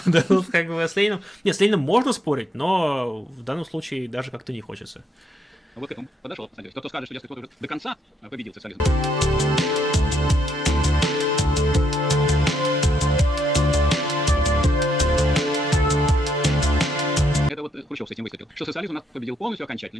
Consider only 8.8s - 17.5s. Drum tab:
HH |xxxxxxxxxxxxxxxx|xxxxxxxxxxxxxxxx|xxxxxxxxxxxxxxxx|
SH |x-xxx-xxx-xxx-xx|x-xxx-xxx-xxx-xx|x-xxx-xxx-xxx-xx|
SD |----o-----o-o---|----o-------o---|----o-----o-o---|
BD |o-----o-o-----o-|o-----o-o-----o-|o-----o-o-----o-|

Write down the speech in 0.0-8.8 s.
Да, тут как бы с Лениным... Нет, с Лениным можно спорить, но в данном случае даже как-то не хочется. Вот к этому подошел. Смотрите, Кто-то скажет, что дескать, кто-то до конца э, победил социализм.